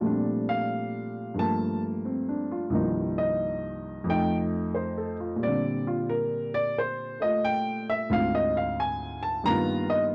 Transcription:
0.00 1.37 A#2 medium
0.00 1.35 F3 medium
0.00 1.38 G3 medium
0.00 1.36 A3 soft
0.00 0.15 F4 soft
0.05 1.39 C4 soft
0.05 1.39 D4 medium
0.49 1.34 F5 medium
1.34 2.69 G2 soft
1.34 2.72 F3 soft
1.34 2.73 A3 soft
1.39 2.72 A#3 medium
1.39 1.82 A5 medium
2.05 2.47 C4 soft
2.29 2.63 D4 medium
2.51 2.86 F4 soft
2.70 4.06 C2 medium
2.70 4.06 G2 medium
2.70 4.07 D#3 medium
2.70 4.05 F3 medium
2.70 4.08 A#3 soft
2.75 4.08 D#4 medium
3.18 4.04 D#5 medium
4.04 5.40 F2 medium
4.04 5.41 F3 medium
4.09 5.43 A3 medium
4.09 5.43 D#4 medium
4.09 4.36 G5 medium
4.75 5.16 C5 medium
4.97 5.32 A4 medium
5.20 5.54 F4 medium
5.36 8.08 A#2 medium
5.36 8.10 G3 soft
5.43 8.09 C4 soft
5.43 5.86 D5 medium
5.47 8.14 D3 medium
5.87 6.09 F4 medium
6.09 6.53 A#4 medium
6.54 6.76 D5 loud
6.78 7.21 C5 medium
7.20 8.11 A3 soft
7.20 8.10 F4 medium
7.20 7.44 D#5 medium
7.45 7.87 G5 loud
7.90 8.11 E5 loud
8.10 9.45 D2 medium
8.10 9.45 G#2 soft
8.10 9.46 C4 medium
8.10 9.46 F4 medium
8.10 8.34 F5 loud
8.35 8.56 D#5 medium
8.57 8.78 F5 medium
8.80 9.22 G#5 medium
9.23 9.45 A5 medium
9.44 10.14 G2 medium
9.44 10.14 D#3 medium
9.44 10.14 A#3 medium
9.44 10.14 B3 medium
9.44 9.89 A#5 loud
9.49 10.14 F4 medium
9.90 10.04 D#5 medium

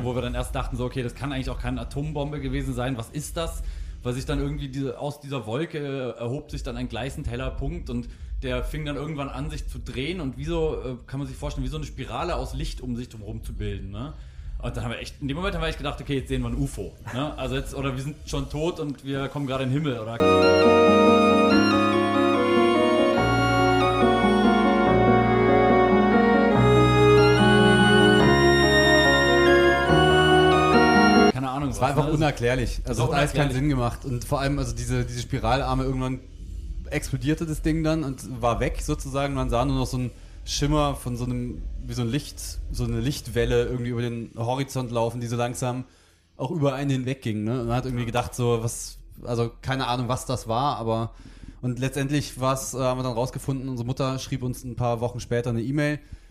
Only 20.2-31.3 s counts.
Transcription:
20.20 21.47 F#2 medium
20.20 20.35 C#4 soft
20.20 21.52 D#4 medium
20.20 20.56 F#4 soft
20.20 21.53 A#4 medium
20.20 20.44 D#6 medium
20.42 20.77 C#4 soft
20.42 20.64 F6 medium
20.63 20.99 A#3 soft
20.63 21.52 D#6 medium
20.87 21.08 G#3 soft
21.07 21.42 A#3 soft
21.30 21.51 C#4 soft
21.50 23.13 G#2 medium
21.50 22.36 C#4 medium
21.50 22.35 F4 medium
21.50 21.73 F6 medium
21.71 22.06 C#4 medium
21.71 21.94 D#6 medium
21.92 22.26 F4 soft
21.92 22.16 C#6 medium
22.14 22.47 C#4 soft
22.14 22.35 D#6 medium
22.34 22.68 B3 soft
22.34 22.76 F4 medium
22.34 23.18 F4 medium
22.34 23.16 C#6 medium
22.56 22.76 A#3 soft
22.75 23.09 B3 soft
22.75 23.16 D#4 medium
22.98 23.18 C#4 soft
23.16 24.82 A#1 medium
23.16 24.02 C#4 medium
23.16 24.01 F#4 medium
23.16 23.82 F6 medium
23.39 23.72 C#4 soft
23.59 23.93 F#4 soft
23.80 24.15 C#4 soft
23.80 24.02 D#6 medium
24.01 24.35 A#3 soft
24.01 24.45 F#4 medium
24.01 26.51 F#4 medium
24.01 24.86 C#6 medium
24.23 24.44 G#3 soft
24.43 24.78 A#3 soft
24.43 24.88 F4 medium
24.65 24.98 C#4 soft
24.86 26.51 A#1 medium
24.86 25.28 F#4 medium
25.07 25.41 A#3 medium
25.27 25.61 F#4 soft
25.27 25.71 G#4 medium
25.48 25.82 C#4 medium
25.69 26.04 A#3 medium
25.69 26.14 F#4 medium
25.91 26.13 G#3 soft
26.12 26.47 A#3 medium
26.12 26.54 A#4 medium
26.34 26.55 C#4 soft
26.54 28.17 B1 medium
26.54 27.40 G#4 medium
26.54 28.24 G#4 medium
26.54 27.19 D#6 medium
26.76 27.09 D#4 soft
26.97 27.30 G#4 medium
27.17 27.51 D#4 soft
27.17 27.39 F6 medium
27.37 27.72 G#3 medium
27.37 27.80 F#4 medium
27.37 28.22 F#6 medium
27.59 27.80 F#3 soft
27.79 28.12 G#3 medium
27.79 28.23 F#4 medium
28.00 28.21 D#4 soft
28.20 29.84 C#2 medium
28.20 28.64 F4 medium
28.20 29.90 F4 medium
28.20 29.47 A#6 loud
28.42 28.75 F4 medium
28.63 29.06 D#4 medium
28.63 28.96 G#4 soft
28.84 29.18 F4 medium
29.05 29.39 C#4 medium
29.05 29.89 F4 medium
29.26 29.47 B3 soft
29.46 29.81 C#4 medium
29.46 29.88 G#6 medium
29.68 29.89 F4 medium
29.88 31.31 D#2 medium
29.88 30.75 F#4 medium
29.88 31.31 F#4 medium
29.88 30.53 F#6 medium
30.10 30.44 D#4 medium
30.32 30.65 F#4 medium
30.52 30.86 D#4 medium
30.52 30.74 D#6 medium
30.73 31.07 A#3 medium
30.73 31.16 A#4 medium
30.73 31.31 F6 loud
30.95 31.16 G#3 soft
31.16 31.31 A#3 medium
31.16 31.31 G#4 medium

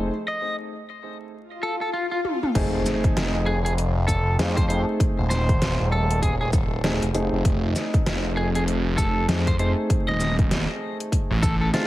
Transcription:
0.00 0.10 F1 medium
0.00 0.10 A3 medium
0.00 0.10 C4 medium
0.00 0.10 D#4 medium
0.00 0.10 G#4 medium
0.28 0.55 D#5 medium
1.33 swell medium
1.63 1.75 A4 medium
1.81 1.89 A4 medium
1.93 2.05 F4 medium
2.11 2.20 F4 medium
2.25 high tom medium
2.43 mid tom medium
2.55 2.84 F1 loud
2.55 3.47 A3 loud
2.55 3.47 C4 medium
2.55 3.47 D#4 loud
2.55 3.47 G#4 loud
2.55 kick loud
2.55 closed hi-hat medium
2.55 crash loud
2.55 impact medium
2.86 snare soft
2.86 closed hi-hat medium
2.86 shaker medium
3.04 kick loud
3.04 closed hi-hat soft
3.16 4.06 F1 loud
3.16 snare loud
3.16 closed hi-hat medium
3.46 3.58 G#4 medium
3.46 cross-stick soft
3.65 3.73 G#4 medium
3.65 closed hi-hat medium
3.78 closed hi-hat medium
4.08 4.37 F1 medium
4.08 4.36 A4 medium
4.08 kick medium
4.08 closed hi-hat medium
4.08 shaker medium
4.39 4.85 F2 loud
4.39 4.56 A3 medium
4.39 4.56 C4 medium
4.39 4.56 D#4 medium
4.39 4.56 G#4 medium
4.39 snare loud
4.39 closed hi-hat medium
4.57 4.65 C5 medium
4.57 kick loud
4.57 closed hi-hat medium
4.68 6.81 A3 medium
4.68 6.81 C4 medium
4.68 6.81 D#4 medium
4.68 6.81 G#4 medium
4.68 4.81 C5 medium
4.68 closed hi-hat medium
5.00 kick loud
5.00 closed hi-hat medium
5.19 5.77 D#1 loud
5.30 5.89 C5 medium
5.30 snare soft
5.30 closed hi-hat medium
5.30 shaker medium
5.49 kick loud
5.49 closed hi-hat soft
5.62 snare loud
5.62 closed hi-hat medium
5.80 6.38 D#1 loud
5.92 6.20 A4 medium
6.11 closed hi-hat medium
6.22 6.34 G#4 medium
6.22 kick medium
6.22 closed hi-hat medium
6.41 6.99 D#1 loud
6.41 6.49 G#4 medium
6.53 kick loud
6.53 closed hi-hat medium
6.53 shaker medium
6.84 7.01 A3 medium
6.84 7.01 C4 medium
6.84 7.01 D#4 medium
6.84 7.01 G#4 medium
6.84 snare loud
6.84 closed hi-hat medium
7.02 7.12 F1 medium
7.02 closed hi-hat medium
7.14 7.30 F1 loud
7.14 9.26 A3 medium
7.14 9.26 C4 medium
7.14 9.26 D#4 medium
7.14 9.26 G#4 medium
7.14 closed hi-hat medium
7.33 7.43 F1 loud
7.45 7.74 F1 loud
7.45 kick loud
7.45 closed hi-hat medium
7.76 snare soft
7.76 closed hi-hat medium
7.76 shaker medium
7.94 kick loud
7.94 closed hi-hat soft
8.06 8.96 F1 loud
8.06 snare loud
8.06 closed hi-hat medium
8.37 8.49 G#4 medium
8.37 cross-stick soft
8.55 8.63 G#4 medium
8.55 closed hi-hat medium
8.68 closed hi-hat medium
8.98 9.27 F1 medium
8.98 9.26 A4 medium
8.98 kick medium
8.98 closed hi-hat medium
8.98 shaker medium
9.28 9.74 F2 loud
9.28 9.46 A3 medium
9.28 9.45 C4 medium
9.28 9.45 D#4 medium
9.28 9.46 G#4 medium
9.28 snare loud
9.28 closed hi-hat medium
9.47 9.55 C5 medium
9.47 kick loud
9.47 closed hi-hat medium
9.59 11.71 A3 medium
9.59 11.71 C4 medium
9.59 11.70 D#4 medium
9.59 11.70 G#4 medium
9.59 9.71 C5 medium
9.59 closed hi-hat medium
9.90 kick loud
9.90 closed hi-hat medium
10.08 10.66 D#1 loud
10.08 10.35 D#5 medium
10.20 snare soft
10.20 closed hi-hat medium
10.20 shaker medium
10.39 kick loud
10.39 closed hi-hat soft
10.51 snare loud
10.51 closed hi-hat medium
11.00 closed hi-hat medium
11.12 kick medium
11.12 closed hi-hat medium
11.31 11.71 A1 loud
11.43 11.54 A4 medium
11.43 kick loud
11.43 closed hi-hat medium
11.43 shaker medium
11.61 11.69 A4 medium
11.73 11.86 A3 medium
11.73 11.86 C4 medium
11.73 11.86 D#4 medium
11.73 11.85 F4 medium
11.73 11.86 G#4 medium
11.73 snare loud
11.73 closed hi-hat medium

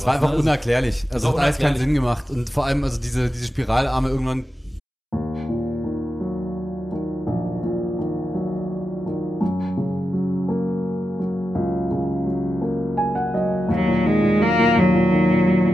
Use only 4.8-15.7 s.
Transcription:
5.13 7.23 D#2 soft
5.49 6.87 A#2 soft
5.84 6.90 D#3 soft
6.20 7.59 F#3 soft
6.92 7.97 D#3 soft
7.27 9.37 A#1 soft
7.63 9.02 A#2 soft
7.99 9.05 D#3 soft
8.34 9.38 F#3 soft
9.06 9.40 D#3 soft
9.41 11.51 F#2 soft
9.77 11.16 C#3 soft
10.13 11.18 F#3 soft
10.48 11.87 A#3 soft
11.19 12.25 F#3 soft
11.55 13.65 C#2 soft
11.91 13.30 C#3 soft
12.26 13.32 F#3 soft
12.61 13.66 A#3 soft
12.97 13.14 G#5 soft
13.15 13.32 F#5 soft
13.34 13.68 F#3 soft
13.34 13.67 D#5 soft
13.69 14.75 D#2 medium
13.73 14.08 F#3 medium
13.87 14.21 A#2 soft
14.05 15.10 D#3 soft
14.05 14.43 G#3 medium
14.22 14.57 A#2 soft
14.40 15.46 F#3 soft
14.40 14.81 A#3 medium
14.59 14.93 A#2 soft
14.76 15.74 D#2 soft
14.76 15.74 F#3 medium
14.94 15.29 A#2 soft
15.12 15.74 D#3 soft
15.30 15.64 A#2 soft
15.47 15.74 F#3 soft
15.66 15.74 A#2 soft

